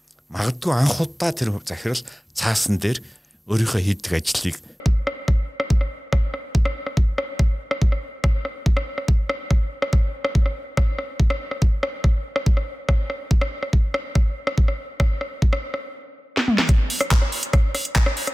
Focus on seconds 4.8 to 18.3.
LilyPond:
\new DrumStaff \with { instrumentName = "Drums" } \drummode { \time 4/4 \tempo 4 = 142 bd8 ss8 <bd ss>8. ss16 bd16 ss8. <bd ss>8 ss8 | bd16 ss8 ss16 bd8 ss8 <bd ss>8. ss16 bd16 ss8. | <bd ss>8 ss8 bd16 ss8 ss16 bd8 ss8 <bd ss>8. ss16 | <bd ss>8. ss16 bd16 ss8. <bd ss>8 ss8 bd16 ss8 ss16 |
bd8 ss8 <bd ss>8. ss16 bd16 ss8. <bd ss>8 ss8 | bd16 ss8 ss16 bd8 ss8 <bd ss>8. ss16 bd16 ss8. | <bd ss>8 ss8 bd16 ss8 ss16 r4 r16 sn16 toml16 sn16 | <hh bd ss>8 hho16 <hh ss>16 <hc hh bd>16 ss16 hho16 hh16 <hh bd ss>8 <hho ss>16 hh16 <hc hh bd>16 ss16 hho16 <hh ss>16 | }